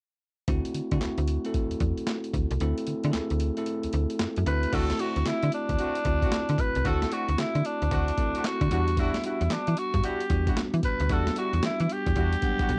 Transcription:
0.48 D2 A3 C4 E4 F#4, kick, closed hi-hat
0.65 closed hi-hat
0.74 D3, closed hi-hat
0.91 D3 A3 C4 E4 F#4, kick, closed hi-hat
1.01 D2, snare, clap, closed hi-hat
1.18 D2, closed hi-hat
1.28 closed hi-hat
1.45 A3 C4 E4 A4, closed hi-hat
1.54 kick, closed hi-hat
1.71 E2, closed hi-hat
1.80 E2, kick, closed hi-hat
1.98 closed hi-hat
2.07 snare, clap, closed hi-hat
2.24 closed hi-hat
2.34 D2, kick, closed hi-hat
2.51 C2, closed hi-hat
2.60 D2 A3 C4 E4 A4, closed hi-hat
2.78 closed hi-hat
2.87 D3, closed hi-hat
3.04 D3 A3 C4 E4 G#4, closed hi-hat
3.12 D2 A4, snare, clap, closed hi-hat
3.30 D2, closed hi-hat
3.40 closed hi-hat
3.57 A3 C4 E4 A4, closed hi-hat
3.66 closed hi-hat
3.83 D2, closed hi-hat
3.93 D2, closed hi-hat
4.10 closed hi-hat
4.19 F#2, snare, clap, closed hi-hat
4.36 F#2, closed hi-hat
4.46 D2 A3 C4 E4 F#4 B4, closed hi-hat
4.63 closed hi-hat
4.72 D2 A3 C4 D4 E4 F#4 A4, kick, closed hi-hat, crash
4.90 snare, closed hi-hat
4.99 A3 C4 D4 F#4, closed hi-hat
5.16 D2, closed hi-hat
5.26 D3 E4, snare, clap, closed hi-hat
5.43 D3, closed hi-hat
5.52 D4, closed hi-hat
5.69 D2, kick, closed hi-hat
5.79 A3 C4 D4 F#4, closed hi-hat
5.95 closed hi-hat
6.05 D2 A3 C4 E4 F#4, kick, closed hi-hat
6.22 A3 C4 D4 F#4, kick, closed hi-hat
6.32 snare, clap, closed hi-hat
6.49 D3, closed hi-hat
6.58 B4, kick, closed hi-hat
6.75 C2, closed hi-hat
6.85 D2 A3 C4 D4 E4 F#4 A4, kick, closed hi-hat
7.02 snare, closed hi-hat
7.11 A3 C4 D4 F#4, closed hi-hat
7.28 D2, closed hi-hat
7.38 D3 E4, snare, clap, closed hi-hat
7.55 D3, closed hi-hat
7.65 D4, closed hi-hat
7.82 D2, closed hi-hat
7.91 D2 A3 C4 D4 F#4, kick, closed hi-hat
8.08 closed hi-hat
8.17 A3 C4 E4 A4, kick, closed hi-hat
8.35 A3 C4 D4 F#4, closed hi-hat
8.44 F#4, snare, clap, closed hi-hat
8.61 D3, kick, closed hi-hat
8.71 E2 G3 B3 D4 E4 F#4, closed hi-hat
8.88 closed hi-hat
8.97 G3 D4 E4 F#4, kick, closed hi-hat
9.14 snare, closed hi-hat
9.24 G3 D4 E4 F#4, closed hi-hat
9.41 E2, closed hi-hat
9.50 E3 D4, snare, clap, closed hi-hat
9.67 E3, closed hi-hat
9.77 F#4, closed hi-hat
9.94 G2, kick, closed hi-hat
10.03 G3 D4 E4 F#4 G4, closed hi-hat
10.20 closed hi-hat
10.30 E2 G3 B3 D4 F#4, kick, closed hi-hat
10.47 G3 D4 E4 F#4, kick, closed hi-hat
10.57 snare, clap, closed hi-hat
10.74 E3, closed hi-hat
10.83 B4, kick, closed hi-hat
11.00 D2, closed hi-hat
11.09 E2 G3 B3 D4 E4 F#4 A4, kick, closed hi-hat
11.27 snare, closed hi-hat
11.36 G3 D4 E4 F#4, closed hi-hat
11.53 E2, closed hi-hat
11.63 E3 E4, snare, clap, closed hi-hat
11.80 E3, closed hi-hat
11.90 G4, closed hi-hat
12.07 E2, kick, closed hi-hat
12.16 E2 G3 D4 E4 F#4, kick, closed hi-hat
12.33 closed hi-hat
12.42 F#3 B3 D4 F#5, kick, closed hi-hat
12.49 G3
12.59 G3 D4 E4 F#4, kick, closed hi-hat
12.69 B1, kick, closed hi-hat

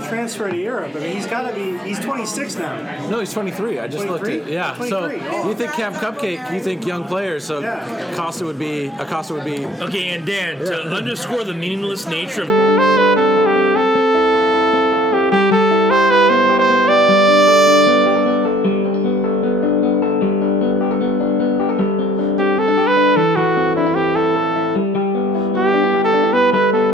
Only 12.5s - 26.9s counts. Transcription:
Already playing: G3 A4
12.58 C4
12.68 D4
12.78 A4 C5
12.97 D4 B4
13.16 C4 A4
13.37 A4
13.46 G4
13.56 C4
13.76 C4 A4
13.95 C4
14.15 E4
14.34 A4
14.54 E4
14.73 C4
14.92 A4
15.12 C4 G4
15.32 G3 G4
15.51 G3 A4
15.71 E4
15.90 G4 C5
16.10 E4 B4
16.29 B3 C5
16.50 G4
16.59 C5
16.70 B3
16.88 G4 D5
17.08 G3
17.28 D4
17.48 A4
17.67 D4
17.87 B3
18.06 G4
18.16 A4
18.26 B3
18.45 A4
18.65 G3
18.84 C4
18.94 D4
19.04 B3
19.24 A4
19.43 B3
19.63 D4
19.83 B3
20.02 A4
20.22 G3
20.42 D4
20.61 B3
20.81 G4
20.91 A4
21.01 B3
21.20 D4
21.40 B3
21.60 G4
21.69 A4
21.79 G3 A4
21.99 C4
22.19 D4
22.38 C4 G4
22.58 C4 A4
22.68 D4
22.77 G4
22.87 A4 B4
22.97 D4
23.16 E3 A4
23.36 E3 F#4 A4
23.57 C4
23.76 D4 E4
23.86 E4
23.95 C4 G4
24.15 E4 A4
24.36 A4
24.56 E4
24.76 G3
24.95 G3 G4
25.15 B3
25.35 E4
25.54 B3 G4
25.74 D4
25.83 E4
25.93 G4
26.04 A4
26.14 D4
26.23 E4
26.33 B3 B4
26.53 G3 A4 B4
26.73 B3 A4

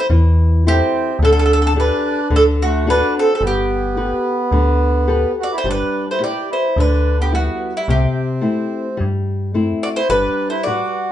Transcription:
0.10 E2 E3
0.66 C4 E4 G4 A4 C5
1.19 D2 D3 D4
1.25 A4
1.33 A4
1.39 A4
1.46 A4
1.53 A4
1.62 A4
1.67 A4
1.75 D4 G4 A4
1.80 B4
2.30 D2 D3
2.35 D4 A4
2.62 A3 F#4
2.87 D4 F#4 A4 B4
3.18 C4 A4
3.34 C4 A4
3.41 G1 G3 B3
3.47 G4
3.97 G4 A4 B4
4.52 D2 D3
5.07 G4 A4 B4
5.40 F#4 D5
5.53 E4
5.58 C5
5.64 G1 G3 D4
5.71 B4
6.11 E4 C5
6.20 E4 G4 B4 D5
6.50 E4 C5
6.76 D2 D3 D4 B4
7.20 B3 G4
7.32 G3 B3 E4 F#4 B4
7.76 G3 E4
7.88 C2 C3 C4 G4
8.41 A3 C4 E4
8.97 G2 G3
9.54 A3 C4 E4
9.83 F#4 D5
9.96 E4 C5
10.10 G1 G3 D4 B4
10.50 E4 C5
10.63 G3 F#4 D5
10.68 B4

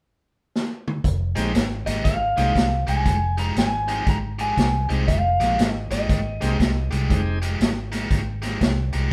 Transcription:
0.56 snare
0.88 mid tom
1.04 F1, kick, closed hi-hat
1.35 A#1 F3 G#3 C4 D#4 G4, snare, closed hi-hat
1.55 G#1, snare, closed hi-hat
1.86 G#1 F3 G#3 D#4 G4 D#5, snare, closed hi-hat
2.04 G#1 F5, kick, snare, closed hi-hat
2.36 C2 F3 G#3 C4 D#4 G4, snare, closed hi-hat
2.56 C2, kick, snare, closed hi-hat
2.87 C2 F3 G#3 D#4 G4 G#5, closed hi-hat
3.06 F1, kick, closed hi-hat
3.37 F3 G#3 D#4 G4 A#5, closed hi-hat
3.56 G#1 G#5, snare, closed hi-hat
3.87 F3 G#3 C4 D#4 G4, closed hi-hat
4.07 G#1 A#5, kick, closed hi-hat
4.39 F3 G#3 D#4 G4 G#5, closed hi-hat
4.57 C2, kick, snare, closed hi-hat
4.89 C2 F3 G#3 C4 D#4 G4, closed hi-hat
5.08 F1 F5, kick, closed hi-hat
5.40 A#1 F3 G#3 D#4 G4, snare, closed hi-hat
5.59 G#1, snare, closed hi-hat
5.71 D#5
5.91 G#1 F3 G#3 D#4 G4 D#5, snare, closed hi-hat
6.09 G#1, kick, snare, closed hi-hat
6.40 C2 F3 G#3 C4 D#4 G4, snare, closed hi-hat
6.60 C2, kick, snare, closed hi-hat
6.91 C2 F3 G#3 D#4 G4, closed hi-hat
7.09 F1 G#3 C4 D#4 G4, kick, closed hi-hat
7.42 F3 G#3 D#4 G4, closed hi-hat
7.61 G#1, snare, closed hi-hat
7.92 F3 G#3 D#4 G4, snare, closed hi-hat
8.11 G#1, kick, snare, closed hi-hat
8.42 F3 G#3 D#4 G4, snare, closed hi-hat
8.61 C2, kick, snare, closed hi-hat
8.93 C2 F3 G#3 D#4 G4, closed hi-hat

